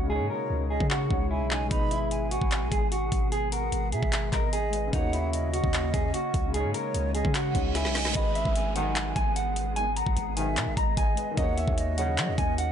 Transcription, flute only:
0.30 C#5
0.70 D#5
0.91 F#5
1.30 G#5
1.51 G#5
1.71 B5
2.11 G#5
3.52 F#5
3.93 E5
4.33 D#5
4.93 F#5
5.33 D#5
6.74 C#5
7.15 D#5
7.35 F#5
7.74 G#5
7.95 G#5
8.15 B5
8.55 G#5
9.96 F#5
10.37 E5
10.77 D#5
11.37 F#5
11.78 D#5

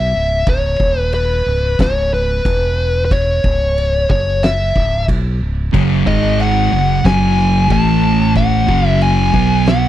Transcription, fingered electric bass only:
Already playing: B1
0.14 C#1
0.47 C#1
0.80 D#1
1.46 C#1
1.79 C#1
2.45 E1
3.44 C#1
4.10 F#1
4.76 C#1
5.08 B1
5.41 C#1
5.74 F#1
6.07 G#1
6.72 F#1
7.05 F#1
7.70 A1
8.68 F#1
9.34 B1

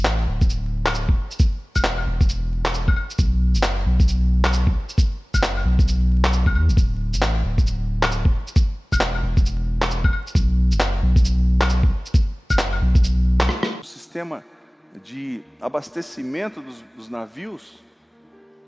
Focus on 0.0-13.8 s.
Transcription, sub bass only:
Already playing: A1
0.28 D1
1.76 E1
2.07 E1
3.19 B1
3.55 F#1
3.86 B1
5.34 F#1
5.65 B1
6.54 E2
6.68 F#1
6.77 D1
7.13 A1
7.44 D1
8.92 E1
9.23 E1
10.35 B1
10.72 F#1
11.02 B1
12.50 F#1
12.81 B1

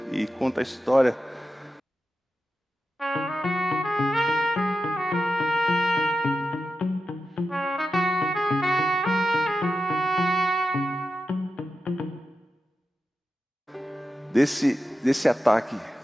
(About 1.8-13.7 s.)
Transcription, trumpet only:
3.01 C#4
3.29 D#4
3.44 F#4
3.84 G#4
4.14 A#4
4.56 G#4
4.97 F#4
5.14 A#4
7.51 C#4
7.78 D#4
7.94 F#4
8.35 G#4
8.63 F#4
9.05 A#4
9.47 G#4
9.64 F#4

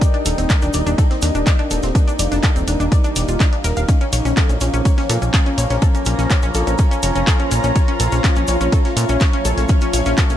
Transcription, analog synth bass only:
0.26 D#1
0.38 D#1
0.62 D#1
0.74 D#1
0.87 D#1
1.22 D#2
1.35 D#1
1.71 D#1
1.83 D#1
2.19 F1
2.32 F1
2.56 D#1
2.68 D#1
2.80 D#1
3.16 D#1
3.29 D#1
3.64 D#1
3.77 D#1
4.13 A#1
4.25 A#1
4.49 A#1
4.61 A#1
4.74 A#1
5.09 A#2
5.22 A#1
5.58 A#1
5.70 A#1
6.06 A#1
6.19 A#1
6.43 A#1
6.55 A#1
6.67 A#1
7.03 F1
7.16 F1
7.52 A#1
7.64 A#1
8.00 A#1
8.12 A#1
8.37 A#1
8.48 A#1
8.61 A#1
8.97 A#2
9.09 A#1
9.45 A#1
9.57 A#1
9.93 A#1
10.06 A#1
10.30 A#1

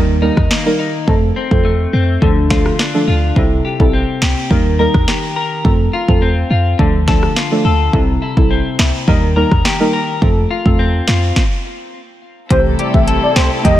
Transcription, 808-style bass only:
Already playing: D#2
0.37 D#2
1.08 F2
1.51 E2
1.93 F2
2.22 D2
3.08 D2
3.36 C2
3.80 A#1
4.22 C2
4.51 D#2
4.94 D#2
5.65 F2
6.08 E2
6.50 F2
6.79 D2
7.65 D2
7.93 C2
8.37 A#1
8.79 C2
9.08 D#2
9.52 D#2
10.22 F2
10.66 E2
11.08 F2
12.51 C2
12.94 A#1
13.36 C2
13.65 D#2

